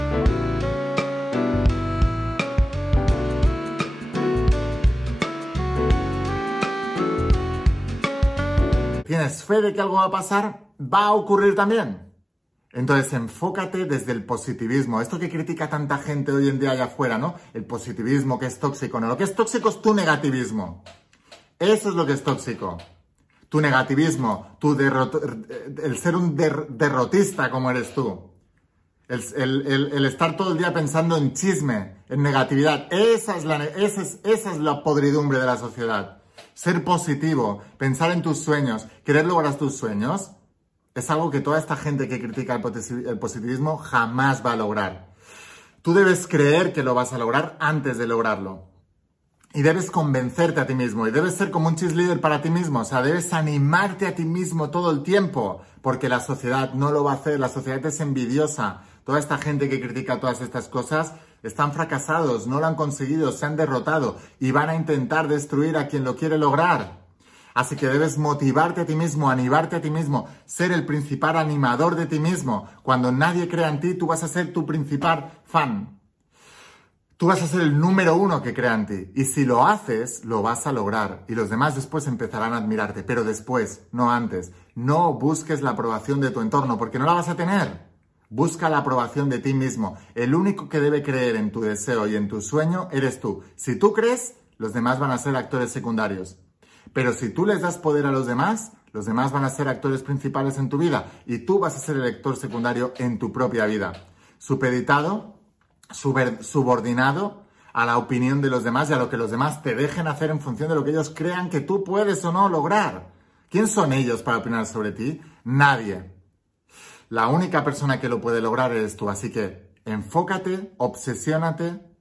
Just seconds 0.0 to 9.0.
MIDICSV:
0, 0, Header, 1, 5, 480
1, 0, Start_track
1, 0, Tempo, 705882
1, 175, Time_signature, 4, 2, 24, 8
1, 6149, End_track
2, 0, Start_track
2, 0, Title_t, "Tenor saxophone"
2, 0, Program_c, 0, 66
2, 0, Note_on_c, 0, 62, 86
2, 149, Note_on_c, 0, 66, 68
2, 160, Note_off_c, 0, 62, 0
2, 189, Note_on_c, 0, 64, 93
2, 199, Note_off_c, 0, 66, 0
2, 422, Note_off_c, 0, 64, 0
2, 425, Note_on_c, 0, 61, 94
2, 912, Note_on_c, 0, 62, 81
2, 922, Note_off_c, 0, 61, 0
2, 1143, Note_off_c, 0, 62, 0
2, 1151, Note_on_c, 0, 64, 87
2, 1596, Note_off_c, 0, 64, 0
2, 1627, Note_on_c, 0, 61, 78
2, 1809, Note_off_c, 0, 61, 0
2, 1830, Note_on_c, 0, 61, 62
2, 1872, Note_on_c, 0, 62, 83
2, 1883, Note_off_c, 0, 61, 0
2, 2352, Note_on_c, 0, 64, 87
2, 2362, Note_off_c, 0, 62, 0
2, 2651, Note_off_c, 0, 64, 0
2, 2831, Note_on_c, 0, 66, 84
2, 3047, Note_off_c, 0, 66, 0
2, 3076, Note_on_c, 0, 62, 74
2, 3290, Note_off_c, 0, 62, 0
2, 3552, Note_on_c, 0, 64, 68
2, 3767, Note_off_c, 0, 64, 0
2, 3797, Note_on_c, 0, 66, 91
2, 4274, Note_on_c, 0, 67, 99
2, 4285, Note_off_c, 0, 66, 0
2, 4753, Note_on_c, 0, 69, 96
2, 4764, Note_off_c, 0, 67, 0
2, 4987, Note_on_c, 0, 66, 84
2, 4998, Note_off_c, 0, 69, 0
2, 5221, Note_off_c, 0, 66, 0
2, 5472, Note_on_c, 0, 61, 83
2, 5687, Note_off_c, 0, 61, 0
2, 5703, Note_on_c, 0, 62, 94
2, 6149, Note_off_c, 0, 62, 0
2, 6149, End_track
3, 0, Start_track
3, 0, Title_t, "Upright piano"
3, 0, Program_c, 1, 0
3, 74, Note_on_c, 1, 50, 69
3, 81, Note_on_c, 1, 57, 61
3, 85, Note_on_c, 1, 59, 59
3, 91, Note_on_c, 1, 64, 77
3, 161, Note_off_c, 1, 50, 0
3, 165, Note_off_c, 1, 57, 0
3, 167, Note_off_c, 1, 59, 0
3, 170, Note_off_c, 1, 64, 0
3, 172, Note_on_c, 1, 49, 66
3, 178, Note_on_c, 1, 55, 62
3, 183, Note_on_c, 1, 59, 63
3, 188, Note_on_c, 1, 66, 77
3, 827, Note_off_c, 1, 49, 0
3, 830, Note_off_c, 1, 55, 0
3, 833, Note_off_c, 1, 59, 0
3, 835, Note_off_c, 1, 66, 0
3, 897, Note_on_c, 1, 47, 70
3, 903, Note_on_c, 1, 55, 65
3, 910, Note_on_c, 1, 59, 65
3, 914, Note_on_c, 1, 64, 74
3, 1767, Note_off_c, 1, 47, 0
3, 1770, Note_off_c, 1, 55, 0
3, 1774, Note_off_c, 1, 59, 0
3, 1776, Note_off_c, 1, 64, 0
3, 1998, Note_on_c, 1, 49, 67
3, 2007, Note_on_c, 1, 55, 61
3, 2011, Note_on_c, 1, 59, 61
3, 2016, Note_on_c, 1, 67, 75
3, 2084, Note_off_c, 1, 49, 0
3, 2088, Note_off_c, 1, 55, 0
3, 2090, Note_off_c, 1, 59, 0
3, 2092, Note_off_c, 1, 67, 0
3, 2099, Note_on_c, 1, 50, 65
3, 2102, Note_on_c, 1, 57, 61
3, 2110, Note_on_c, 1, 59, 58
3, 2117, Note_on_c, 1, 65, 61
3, 2157, Note_on_c, 1, 66, 72
3, 2159, Note_off_c, 1, 65, 0
3, 2751, Note_off_c, 1, 50, 0
3, 2752, Note_off_c, 1, 57, 0
3, 2756, Note_off_c, 1, 59, 0
3, 2780, Note_off_c, 1, 66, 0
3, 2814, Note_on_c, 1, 50, 69
3, 2820, Note_on_c, 1, 57, 64
3, 2827, Note_on_c, 1, 59, 64
3, 2831, Note_on_c, 1, 64, 59
3, 2876, Note_off_c, 1, 64, 0
3, 2877, Note_on_c, 1, 66, 79
3, 3686, Note_off_c, 1, 50, 0
3, 3689, Note_off_c, 1, 57, 0
3, 3693, Note_off_c, 1, 59, 0
3, 3718, Note_off_c, 1, 66, 0
3, 3912, Note_on_c, 1, 50, 66
3, 3919, Note_on_c, 1, 57, 60
3, 3924, Note_on_c, 1, 59, 60
3, 3929, Note_on_c, 1, 66, 75
3, 3999, Note_off_c, 1, 57, 0
3, 4000, Note_off_c, 1, 50, 0
3, 4004, Note_on_c, 1, 52, 68
3, 4006, Note_off_c, 1, 59, 0
3, 4009, Note_off_c, 1, 66, 0
3, 4010, Note_on_c, 1, 57, 64
3, 4016, Note_on_c, 1, 61, 60
3, 4022, Note_on_c, 1, 78, 72
3, 4663, Note_off_c, 1, 52, 0
3, 4666, Note_off_c, 1, 57, 0
3, 4669, Note_off_c, 1, 61, 0
3, 4672, Note_off_c, 1, 78, 0
3, 4729, Note_on_c, 1, 52, 69
3, 4733, Note_on_c, 1, 57, 65
3, 4741, Note_on_c, 1, 61, 64
3, 4743, Note_on_c, 1, 66, 78
3, 5604, Note_off_c, 1, 52, 0
3, 5606, Note_off_c, 1, 57, 0
3, 5610, Note_off_c, 1, 61, 0
3, 5611, Note_off_c, 1, 66, 0
3, 5833, Note_on_c, 1, 52, 67
3, 5839, Note_on_c, 1, 57, 68
3, 5844, Note_on_c, 1, 61, 67
3, 5851, Note_on_c, 1, 66, 76
3, 5921, Note_off_c, 1, 52, 0
3, 5924, Note_off_c, 1, 57, 0
3, 5926, Note_off_c, 1, 61, 0
3, 5928, Note_on_c, 1, 50, 66
3, 5930, Note_off_c, 1, 66, 0
3, 5934, Note_on_c, 1, 57, 63
3, 5942, Note_on_c, 1, 59, 64
3, 5946, Note_on_c, 1, 66, 71
3, 6149, Note_off_c, 1, 50, 0
3, 6149, Note_off_c, 1, 57, 0
3, 6149, Note_off_c, 1, 59, 0
3, 6149, Note_off_c, 1, 66, 0
3, 6149, End_track
4, 0, Start_track
4, 0, Title_t, "Fretless electric bass"
4, 0, Program_c, 2, 35
4, 0, Note_on_c, 2, 37, 82
4, 124, Note_off_c, 2, 37, 0
4, 177, Note_on_c, 2, 33, 93
4, 478, Note_off_c, 2, 33, 0
4, 1042, Note_on_c, 2, 31, 78
4, 1373, Note_off_c, 2, 31, 0
4, 1373, Note_on_c, 2, 33, 77
4, 1562, Note_off_c, 2, 33, 0
4, 1859, Note_on_c, 2, 30, 75
4, 2098, Note_off_c, 2, 30, 0
4, 2098, Note_on_c, 2, 35, 99
4, 2398, Note_off_c, 2, 35, 0
4, 2958, Note_on_c, 2, 33, 77
4, 3222, Note_off_c, 2, 33, 0
4, 3292, Note_on_c, 2, 35, 82
4, 3481, Note_off_c, 2, 35, 0
4, 3773, Note_on_c, 2, 37, 78
4, 4017, Note_on_c, 2, 30, 81
4, 4027, Note_off_c, 2, 37, 0
4, 4317, Note_off_c, 2, 30, 0
4, 4882, Note_on_c, 2, 28, 78
4, 5144, Note_off_c, 2, 28, 0
4, 5212, Note_on_c, 2, 30, 75
4, 5402, Note_off_c, 2, 30, 0
4, 5690, Note_on_c, 2, 30, 89
4, 5880, Note_off_c, 2, 30, 0
4, 5936, Note_on_c, 2, 35, 85
4, 6149, Note_off_c, 2, 35, 0
4, 6149, End_track
5, 0, Start_track
5, 0, Title_t, "Drums"
5, 176, Note_on_c, 9, 36, 102
5, 176, Note_on_c, 9, 51, 76
5, 244, Note_off_c, 9, 36, 0
5, 244, Note_off_c, 9, 51, 0
5, 410, Note_on_c, 9, 51, 58
5, 478, Note_off_c, 9, 51, 0
5, 658, Note_on_c, 9, 44, 45
5, 658, Note_on_c, 9, 51, 64
5, 667, Note_on_c, 9, 37, 97
5, 726, Note_off_c, 9, 44, 0
5, 726, Note_off_c, 9, 51, 0
5, 735, Note_off_c, 9, 37, 0
5, 903, Note_on_c, 9, 51, 60
5, 971, Note_off_c, 9, 51, 0
5, 1127, Note_on_c, 9, 36, 91
5, 1150, Note_on_c, 9, 51, 76
5, 1195, Note_off_c, 9, 36, 0
5, 1218, Note_off_c, 9, 51, 0
5, 1371, Note_on_c, 9, 51, 49
5, 1372, Note_on_c, 9, 36, 83
5, 1439, Note_off_c, 9, 51, 0
5, 1440, Note_off_c, 9, 36, 0
5, 1628, Note_on_c, 9, 37, 109
5, 1628, Note_on_c, 9, 44, 47
5, 1628, Note_on_c, 9, 51, 68
5, 1696, Note_off_c, 9, 37, 0
5, 1696, Note_off_c, 9, 44, 0
5, 1696, Note_off_c, 9, 51, 0
5, 1757, Note_on_c, 9, 36, 93
5, 1825, Note_off_c, 9, 36, 0
5, 1854, Note_on_c, 9, 51, 55
5, 1922, Note_off_c, 9, 51, 0
5, 1994, Note_on_c, 9, 36, 84
5, 2062, Note_off_c, 9, 36, 0
5, 2096, Note_on_c, 9, 36, 109
5, 2096, Note_on_c, 9, 51, 81
5, 2101, Note_on_c, 9, 82, 63
5, 2164, Note_off_c, 9, 36, 0
5, 2164, Note_off_c, 9, 51, 0
5, 2169, Note_off_c, 9, 82, 0
5, 2246, Note_on_c, 9, 82, 45
5, 2314, Note_off_c, 9, 82, 0
5, 2329, Note_on_c, 9, 51, 60
5, 2333, Note_on_c, 9, 36, 82
5, 2349, Note_on_c, 9, 82, 40
5, 2397, Note_off_c, 9, 51, 0
5, 2401, Note_off_c, 9, 36, 0
5, 2417, Note_off_c, 9, 82, 0
5, 2488, Note_on_c, 9, 63, 40
5, 2488, Note_on_c, 9, 82, 41
5, 2556, Note_off_c, 9, 63, 0
5, 2556, Note_off_c, 9, 82, 0
5, 2577, Note_on_c, 9, 44, 46
5, 2577, Note_on_c, 9, 51, 62
5, 2584, Note_on_c, 9, 82, 54
5, 2586, Note_on_c, 9, 37, 93
5, 2645, Note_off_c, 9, 44, 0
5, 2645, Note_off_c, 9, 51, 0
5, 2652, Note_off_c, 9, 82, 0
5, 2654, Note_off_c, 9, 37, 0
5, 2729, Note_on_c, 9, 63, 51
5, 2729, Note_on_c, 9, 82, 33
5, 2797, Note_off_c, 9, 63, 0
5, 2797, Note_off_c, 9, 82, 0
5, 2812, Note_on_c, 9, 64, 62
5, 2812, Note_on_c, 9, 82, 44
5, 2822, Note_on_c, 9, 51, 58
5, 2880, Note_off_c, 9, 64, 0
5, 2880, Note_off_c, 9, 82, 0
5, 2890, Note_off_c, 9, 51, 0
5, 2967, Note_on_c, 9, 82, 38
5, 3035, Note_off_c, 9, 82, 0
5, 3046, Note_on_c, 9, 36, 89
5, 3068, Note_on_c, 9, 82, 60
5, 3070, Note_on_c, 9, 51, 72
5, 3114, Note_off_c, 9, 36, 0
5, 3136, Note_off_c, 9, 82, 0
5, 3138, Note_off_c, 9, 51, 0
5, 3209, Note_on_c, 9, 82, 39
5, 3277, Note_off_c, 9, 82, 0
5, 3289, Note_on_c, 9, 51, 48
5, 3292, Note_on_c, 9, 36, 89
5, 3304, Note_on_c, 9, 82, 45
5, 3357, Note_off_c, 9, 51, 0
5, 3360, Note_off_c, 9, 36, 0
5, 3372, Note_off_c, 9, 82, 0
5, 3442, Note_on_c, 9, 51, 42
5, 3443, Note_on_c, 9, 63, 55
5, 3443, Note_on_c, 9, 82, 39
5, 3449, Note_on_c, 9, 37, 30
5, 3510, Note_off_c, 9, 51, 0
5, 3511, Note_off_c, 9, 63, 0
5, 3511, Note_off_c, 9, 82, 0
5, 3517, Note_off_c, 9, 37, 0
5, 3536, Note_on_c, 9, 82, 47
5, 3549, Note_on_c, 9, 37, 110
5, 3549, Note_on_c, 9, 44, 49
5, 3549, Note_on_c, 9, 51, 74
5, 3604, Note_off_c, 9, 82, 0
5, 3617, Note_off_c, 9, 37, 0
5, 3617, Note_off_c, 9, 44, 0
5, 3617, Note_off_c, 9, 51, 0
5, 3681, Note_on_c, 9, 82, 43
5, 3749, Note_off_c, 9, 82, 0
5, 3774, Note_on_c, 9, 51, 60
5, 3776, Note_on_c, 9, 63, 41
5, 3776, Note_on_c, 9, 64, 59
5, 3776, Note_on_c, 9, 82, 42
5, 3842, Note_off_c, 9, 51, 0
5, 3844, Note_off_c, 9, 63, 0
5, 3844, Note_off_c, 9, 64, 0
5, 3844, Note_off_c, 9, 82, 0
5, 3915, Note_on_c, 9, 82, 45
5, 3983, Note_off_c, 9, 82, 0
5, 4015, Note_on_c, 9, 36, 106
5, 4017, Note_on_c, 9, 51, 81
5, 4019, Note_on_c, 9, 82, 64
5, 4083, Note_off_c, 9, 36, 0
5, 4085, Note_off_c, 9, 51, 0
5, 4087, Note_off_c, 9, 82, 0
5, 4164, Note_on_c, 9, 82, 43
5, 4232, Note_off_c, 9, 82, 0
5, 4249, Note_on_c, 9, 51, 61
5, 4260, Note_on_c, 9, 82, 44
5, 4317, Note_off_c, 9, 51, 0
5, 4328, Note_off_c, 9, 82, 0
5, 4401, Note_on_c, 9, 63, 42
5, 4401, Note_on_c, 9, 82, 45
5, 4469, Note_off_c, 9, 63, 0
5, 4469, Note_off_c, 9, 82, 0
5, 4497, Note_on_c, 9, 44, 44
5, 4497, Note_on_c, 9, 51, 66
5, 4498, Note_on_c, 9, 82, 57
5, 4506, Note_on_c, 9, 37, 97
5, 4565, Note_off_c, 9, 44, 0
5, 4565, Note_off_c, 9, 51, 0
5, 4566, Note_off_c, 9, 82, 0
5, 4574, Note_off_c, 9, 37, 0
5, 4645, Note_on_c, 9, 63, 52
5, 4645, Note_on_c, 9, 82, 34
5, 4713, Note_off_c, 9, 63, 0
5, 4713, Note_off_c, 9, 82, 0
5, 4732, Note_on_c, 9, 64, 60
5, 4732, Note_on_c, 9, 82, 45
5, 4742, Note_on_c, 9, 51, 57
5, 4800, Note_off_c, 9, 64, 0
5, 4800, Note_off_c, 9, 82, 0
5, 4810, Note_off_c, 9, 51, 0
5, 4883, Note_on_c, 9, 82, 43
5, 4951, Note_off_c, 9, 82, 0
5, 4965, Note_on_c, 9, 36, 92
5, 4979, Note_on_c, 9, 82, 57
5, 4988, Note_on_c, 9, 51, 76
5, 5033, Note_off_c, 9, 36, 0
5, 5047, Note_off_c, 9, 82, 0
5, 5056, Note_off_c, 9, 51, 0
5, 5123, Note_on_c, 9, 82, 39
5, 5191, Note_off_c, 9, 82, 0
5, 5209, Note_on_c, 9, 51, 50
5, 5211, Note_on_c, 9, 36, 90
5, 5212, Note_on_c, 9, 82, 41
5, 5277, Note_off_c, 9, 51, 0
5, 5279, Note_off_c, 9, 36, 0
5, 5280, Note_off_c, 9, 82, 0
5, 5357, Note_on_c, 9, 63, 51
5, 5357, Note_on_c, 9, 82, 40
5, 5361, Note_on_c, 9, 51, 44
5, 5368, Note_on_c, 9, 37, 29
5, 5425, Note_off_c, 9, 63, 0
5, 5425, Note_off_c, 9, 82, 0
5, 5429, Note_off_c, 9, 51, 0
5, 5436, Note_off_c, 9, 37, 0
5, 5453, Note_on_c, 9, 82, 49
5, 5467, Note_on_c, 9, 37, 111
5, 5467, Note_on_c, 9, 44, 50
5, 5467, Note_on_c, 9, 51, 72
5, 5521, Note_off_c, 9, 82, 0
5, 5535, Note_off_c, 9, 37, 0
5, 5535, Note_off_c, 9, 44, 0
5, 5535, Note_off_c, 9, 51, 0
5, 5594, Note_on_c, 9, 36, 92
5, 5599, Note_on_c, 9, 82, 43
5, 5662, Note_off_c, 9, 36, 0
5, 5667, Note_off_c, 9, 82, 0
5, 5692, Note_on_c, 9, 51, 58
5, 5694, Note_on_c, 9, 63, 44
5, 5694, Note_on_c, 9, 64, 58
5, 5694, Note_on_c, 9, 82, 41
5, 5760, Note_off_c, 9, 51, 0
5, 5762, Note_off_c, 9, 63, 0
5, 5762, Note_off_c, 9, 64, 0
5, 5762, Note_off_c, 9, 82, 0
5, 5832, Note_on_c, 9, 36, 85
5, 5833, Note_on_c, 9, 82, 45
5, 5900, Note_off_c, 9, 36, 0
5, 5901, Note_off_c, 9, 82, 0
5, 5934, Note_on_c, 9, 36, 108
5, 5935, Note_on_c, 9, 82, 58
5, 5936, Note_on_c, 9, 51, 77
5, 6002, Note_off_c, 9, 36, 0
5, 6003, Note_off_c, 9, 82, 0
5, 6004, Note_off_c, 9, 51, 0
5, 6076, Note_on_c, 9, 82, 44
5, 6144, Note_off_c, 9, 82, 0
5, 6149, End_track
0, 0, End_of_file